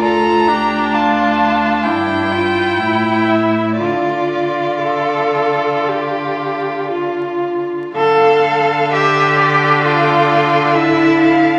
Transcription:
<<
  \new Staff \with { instrumentName = "Violin" } { \time 4/4 \key d \minor \tempo 4 = 63 bes''4 a''4 g''4. e''8 | d''2. r4 | f''4 g''2 a''4 | }
  \new Staff \with { instrumentName = "Violin" } { \time 4/4 \key d \minor a'8 g'8 f'4 d'8 e'4. | f'2.~ f'8 r8 | f''4 e''8 d''8 d''4 e''8 f''8 | }
  \new Staff \with { instrumentName = "Viola" } { \time 4/4 \key d \minor f'8 d'4. e'8 f'8 e'4 | f'4 a'4 g'4 f'4 | d1 | }
  \new Staff \with { instrumentName = "Cello" } { \time 4/4 \key d \minor d,2 g,4 a,4 | d1 | a'4 g'4 f'4 e'4 | }
>>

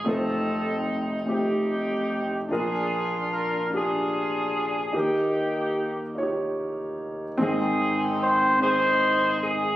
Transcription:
<<
  \new Staff \with { instrumentName = "Horn section" } { \time 6/8 \key aes \major \tempo 4. = 49 << { a'4 r8 g'4. | aes'4 bes'8 aes'4. | g'4. r4. | aes'4 c''8 c''4 aes'8 | } \\ { <c' ees'>4. <c' ees'>4. | <d' f'>4. <d' f'>4. | <bes ees'>4. r4. | <c' ees'>4. <ees' aes'>4. | } >> }
  \new Staff \with { instrumentName = "Grand piano" } { \time 6/8 \key aes \major <a c' ees' f' ces'' c''>4. <a c' ees' f' g'>4. | <d' f' bes'>4. <d' f' g' aes'>4. | <ees' g' bes'>4. <ees' f' g' des''>4. | <c' ees' aes'>4. <c' ees' aes'>4. | }
  \new Staff \with { instrumentName = "Grand piano" } { \clef bass \time 6/8 \key aes \major <f,, f,>2. | <bes,, bes,>2. | <ees, ees>2. | <aes,, aes,>2. | }
>>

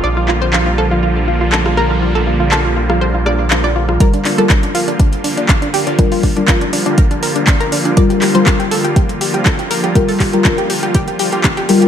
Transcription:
<<
  \new Staff \with { instrumentName = "Synth arpeggio sound" } { \time 4/4 \key g \minor \tempo 4 = 121 d''16 f'16 f'16 c''16 f'16 f'16 a'16 f'16 f'16 r16 f'16 f'16 a'16 f'16 bes'16 f'16 | f'16 a'16 f'16 f'16 a'16 f'16 f'16 f'16 c''16 f'16 d''16 f'16 f'16 d''16 f'16 f'16 | bes'16 d'16 d'16 a'16 d'16 d'16 f'16 d'16 d'16 r16 d'16 d'16 f'16 d'16 g'16 d'16 | d'16 f'16 d'16 d'16 f'16 d'16 d'16 d'16 bes'16 d'16 bes'16 d'16 d'16 bes'16 d'16 d'16 |
d''16 g'16 g'16 c''16 g'16 g'16 a'16 g'16 g'16 r16 g'16 g'16 a'16 g'16 bes'16 g'16 | g'16 a'16 g'16 g'16 a'16 g'16 g'16 g'16 g'16 g'16 g'16 g'16 g'16 g'16 g'16 g'16 | }
  \new Staff \with { instrumentName = "Synth stab" } { \time 4/4 \key g \minor r1 | r1 | <g f' bes'>8. <g f' bes'>2.~ <g f' bes'>16 | <g f' bes'>8. <g f' bes'>2.~ <g f' bes'>16 |
<g f' bes'>8. <g f' bes'>2.~ <g f' bes'>16 | <g f' bes'>8. <g f' bes'>2~ <g f' bes'>8. <g f' bes'>8 | }
  \new Staff \with { instrumentName = "Supersaw synth" } { \clef bass \time 4/4 \key g \minor <d f g bes f'>1~ | <d f g bes f'>1 | <d f g bes f'>1~ | <d f g bes f'>1~ |
<d f g bes f'>1~ | <d f g bes f'>1 | }
  \new Staff \with { instrumentName = "Sub bass" } { \clef bass \time 4/4 \key g \minor bes,,1~ | bes,,1 | r8 g,,16 g,,16 r16 g,,16 g,,16 g,,16 r16 g,,16 g,,16 g,,16 r16 g,,16 g,,16 g,,16 | r4 r16 g,,16 g,,16 g,,16 r16 g,,16 g,,16 g,,16 r16 g,,16 g,,16 g,,16 |
r8 g,,16 g,,16 r8 g,,16 g,,16 r16 g,,16 g,,16 g,,16 r16 g,,16 g,,16 g,,16 | r4 r16 g,,16 g,,16 g,,16 r16 g,,16 g,,16 g,,16 r16 g,,16 r8 | }
  \new DrumStaff \with { instrumentName = "Drums" } \drummode { \time 4/4 r8 hc8 hc4 r4 hc16 ss16 ss8 | r4 hc8. ss16 r8 ss8 hc8. ss16 | <hh bd>16 hh16 <hc hho>16 hh16 <hc hh bd>16 hh16 hho16 hh16 <hh bd>16 hh16 hho16 hh16 <hc hh bd>16 hh16 hho16 hh16 | <hh bd>16 hho16 <hho bd>16 hh16 <hc hh bd>16 hh16 hho16 hh16 <hh bd>16 hh16 hho16 hh16 <hc hh bd>16 hh16 hho16 hh16 |
<hh bd>16 hh16 <hc hho>16 hh16 <hc hh bd>16 hh16 hho16 hh16 <hh bd>16 hh16 hho16 hh16 <hc hh bd>16 hh16 hho16 hh16 | <hh bd>16 hho16 <hc hho bd>16 hh16 <hc hh bd>16 hh16 hho16 hh16 <hh bd>16 hh16 hho16 hh16 <hc hh bd>16 hh16 hho16 hh16 | }
>>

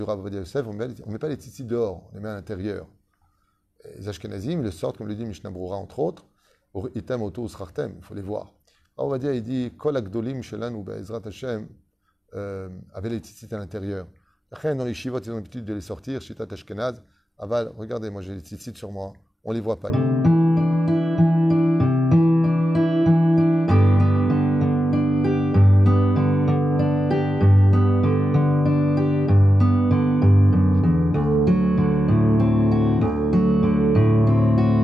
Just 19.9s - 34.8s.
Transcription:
\new Staff \with { instrumentName = "Steel-string acoustic guitar" } { \clef bass \time 6/8 \key g \major \tempo 4. = 64 << { r4 d'8 e'4 d'8 | r4 d'8 e'4 d'8 | <d b d' g'>8 b4. d'8 g'8 | r8 b4. d'8 g'8 |
r8 b4. d'8 g'8 | r8 b2~ b8 | r8 fis4. c'8 fis'8 | r8 fis4. c'8 fis'8 | } \\ { <c d>8 e4. e4 | c8 e4. e4 | g,4 d8 d4. | g,4 d8 d4. |
g,4 d8 d4. | g,4 d8 g,8 fis,8 e,8 | d,4 d8 a,4. | d,4 d8 a,4. | } >> }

